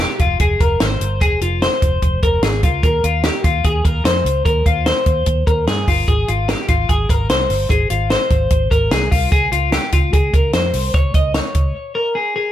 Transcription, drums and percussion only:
0.19 kick, closed hi-hat
0.40 kick, closed hi-hat
0.60 kick, closed hi-hat
0.80 snare, closed hi-hat
1.01 closed hi-hat
1.21 kick, closed hi-hat
1.41 closed hi-hat
1.62 snare, closed hi-hat
1.82 kick, closed hi-hat
2.02 kick, closed hi-hat
2.23 kick, closed hi-hat
2.43 snare, closed hi-hat
2.63 kick, closed hi-hat
2.83 kick, closed hi-hat
3.04 closed hi-hat
3.23 snare, closed hi-hat
3.44 kick, closed hi-hat
3.64 kick, closed hi-hat
3.85 kick, closed hi-hat
4.05 snare, closed hi-hat
4.26 closed hi-hat
4.46 kick, closed hi-hat
4.66 kick, closed hi-hat
4.86 snare, closed hi-hat
5.06 kick, closed hi-hat
5.26 kick, closed hi-hat
5.47 kick, closed hi-hat
5.67 snare, closed hi-hat
5.88 kick, open hi-hat
6.08 kick, closed hi-hat
6.28 closed hi-hat
6.49 snare, closed hi-hat
6.68 kick, closed hi-hat
6.89 kick, closed hi-hat
7.09 kick, closed hi-hat
7.29 snare, closed hi-hat
7.50 open hi-hat
7.70 kick, closed hi-hat
7.90 closed hi-hat
8.10 snare, closed hi-hat
8.30 kick, closed hi-hat
8.50 kick, closed hi-hat
8.71 kick, closed hi-hat
8.91 snare, closed hi-hat
9.12 kick, open hi-hat
9.32 kick, closed hi-hat
9.52 closed hi-hat
9.72 snare, closed hi-hat
9.92 kick, closed hi-hat
10.13 kick, closed hi-hat
10.34 kick, closed hi-hat
10.53 snare, closed hi-hat
10.73 open hi-hat
10.94 kick, closed hi-hat
11.14 kick, closed hi-hat
11.34 snare, closed hi-hat
11.55 kick, closed hi-hat

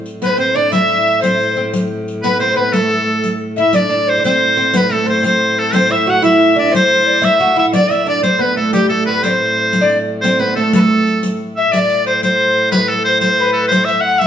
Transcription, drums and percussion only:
0.06 riq
0.22 riq
0.38 riq
0.73 riq
1.07 riq
1.24 riq
1.40 riq
1.74 riq
2.08 riq
2.24 riq
2.41 riq
2.73 riq
2.90 riq
3.24 riq
3.57 riq
3.73 riq
3.90 riq
4.24 riq
4.74 riq
4.91 riq
5.24 riq
5.73 riq
5.91 riq
6.24 riq
6.75 riq
7.23 riq
7.73 riq
7.91 riq
8.23 riq
8.73 riq
8.89 riq
9.24 riq
9.73 riq
9.89 riq
10.24 riq
10.73 riq
11.07 riq
11.23 riq
11.73 riq
11.89 riq
12.23 riq
12.72 riq
12.88 riq
13.21 riq
13.72 riq
13.88 riq
14.21 riq

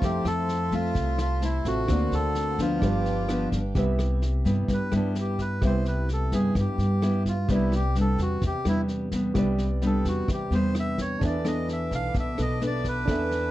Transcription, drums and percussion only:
0.02 kick, snare
0.25 cross-stick, snare
0.49 snare
0.72 kick, snare
0.95 kick, snare
1.18 cross-stick, snare
1.42 snare
1.65 kick, snare
1.88 kick, cross-stick, snare
2.12 snare
2.35 snare
2.58 kick, snare
2.82 kick, cross-stick, snare
3.05 snare
3.29 cross-stick, snare
3.52 kick, snare
3.75 kick, snare
3.99 cross-stick, snare
4.22 snare
4.45 kick, snare
4.68 kick, snare
4.92 cross-stick, snare
5.15 snare
5.39 kick, snare
5.62 kick, cross-stick, snare
5.85 snare
6.09 snare
6.32 kick, snare
6.55 kick, cross-stick, snare
6.79 snare
7.02 cross-stick, snare
7.25 kick, snare
7.48 kick, snare
7.72 cross-stick, snare
7.95 snare
8.18 kick, snare
8.42 kick, snare
8.65 cross-stick, snare
8.88 snare
9.12 kick, snare
9.35 kick, cross-stick, snare
9.58 snare
9.82 snare
10.05 kick, snare
10.28 kick, cross-stick, snare
10.52 snare
10.75 cross-stick, snare
10.98 kick, snare
11.21 kick, snare
11.45 cross-stick, snare
11.68 snare
11.91 kick, snare
12.15 kick, snare
12.38 cross-stick, snare
12.61 snare
12.84 kick, snare
13.08 kick, cross-stick, snare
13.31 snare

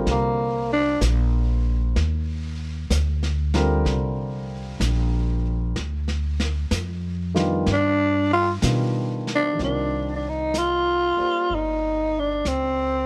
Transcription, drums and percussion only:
0.07 brush sweep, snare
1.01 snare, hi-hat pedal
1.96 brush sweep, snare
2.90 snare, hi-hat pedal
3.23 snare
3.54 snare
3.55 snare
3.86 brush sweep, snare
4.81 snare, hi-hat pedal
5.76 brush sweep, snare
6.08 snare
6.40 snare
6.71 snare, hi-hat pedal
7.36 snare
7.66 brush sweep, snare
8.62 snare, hi-hat pedal
9.27 snare
9.59 brush sweep, snare
10.54 brush sweep, snare, hi-hat pedal
11.50 brush sweep
12.45 brush sweep, snare, hi-hat pedal

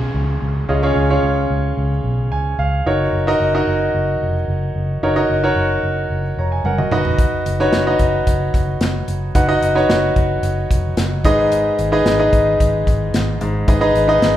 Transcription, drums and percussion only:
6.65 high tom
6.78 mid tom
6.92 mid tom
7.05 floor tom
7.19 kick, closed hi-hat
7.46 closed hi-hat
7.60 snare
7.73 snare, closed hi-hat
7.99 kick, closed hi-hat
8.27 kick, closed hi-hat
8.54 kick, closed hi-hat
8.81 snare, closed hi-hat
9.08 closed hi-hat
9.35 kick, closed hi-hat
9.62 closed hi-hat
9.76 snare
9.90 snare, closed hi-hat
10.16 kick, closed hi-hat
10.43 closed hi-hat
10.71 kick, closed hi-hat
10.97 snare, closed hi-hat
11.24 kick, closed hi-hat
11.52 closed hi-hat
11.79 closed hi-hat
12.06 snare, closed hi-hat
12.33 kick, closed hi-hat
12.60 kick, closed hi-hat
12.87 kick, closed hi-hat
13.14 snare, closed hi-hat
13.41 closed hi-hat
13.68 kick, closed hi-hat
13.95 closed hi-hat
14.22 snare, closed hi-hat

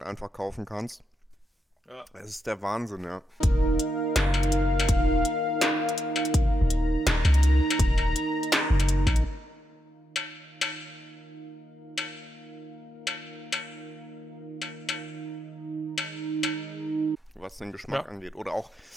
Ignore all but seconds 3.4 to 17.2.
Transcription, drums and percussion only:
3.43 kick, closed hi-hat
3.79 closed hi-hat
4.16 snare, closed hi-hat
4.34 struck metal
4.43 closed hi-hat
4.52 closed hi-hat
4.80 closed hi-hat, struck metal
4.89 kick, closed hi-hat
5.25 closed hi-hat
5.61 snare, closed hi-hat
5.89 closed hi-hat
5.98 closed hi-hat
6.16 struck metal
6.25 closed hi-hat
6.34 kick, closed hi-hat
6.70 closed hi-hat
7.07 snare, closed hi-hat
7.25 struck metal
7.34 closed hi-hat
7.43 closed hi-hat
7.70 closed hi-hat, struck metal
7.79 kick, closed hi-hat
7.98 struck metal
8.16 closed hi-hat
8.43 closed hi-hat
8.52 snare, closed hi-hat
8.80 closed hi-hat, struck metal
8.89 closed hi-hat
9.07 kick, struck metal
9.16 closed hi-hat
10.16 struck metal
10.61 struck metal
11.98 struck metal
13.07 struck metal
13.52 struck metal
14.62 struck metal
14.89 struck metal
15.98 struck metal
16.43 struck metal

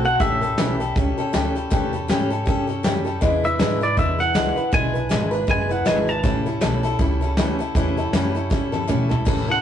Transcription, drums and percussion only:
0.04 closed hi-hat
0.20 kick, closed hi-hat
0.42 closed hi-hat
0.58 snare, closed hi-hat
0.81 closed hi-hat
0.96 kick, closed hi-hat
1.18 closed hi-hat
1.34 snare, closed hi-hat
1.56 closed hi-hat
1.72 kick, closed hi-hat
1.94 closed hi-hat
2.09 snare, closed hi-hat
2.32 closed hi-hat
2.47 kick, closed hi-hat
2.69 closed hi-hat
2.84 snare, closed hi-hat
3.07 closed hi-hat
3.22 kick, closed hi-hat
3.44 closed hi-hat
3.59 snare, closed hi-hat
3.82 closed hi-hat
3.97 kick, closed hi-hat
4.20 closed hi-hat
4.35 snare, closed hi-hat
4.57 closed hi-hat
4.73 kick, closed hi-hat
4.95 closed hi-hat
5.11 snare, closed hi-hat
5.33 closed hi-hat
5.48 kick, closed hi-hat
5.70 closed hi-hat
5.86 snare, closed hi-hat
6.08 closed hi-hat
6.24 kick, closed hi-hat
6.46 closed hi-hat
6.61 snare, closed hi-hat
6.84 closed hi-hat
6.99 kick, closed hi-hat
7.22 closed hi-hat
7.37 snare, closed hi-hat
7.60 closed hi-hat
7.75 kick, closed hi-hat
7.97 closed hi-hat
8.13 snare, closed hi-hat
8.35 closed hi-hat
8.51 kick, snare
8.73 high tom
8.89 mid tom
9.11 floor tom
9.27 kick, crash

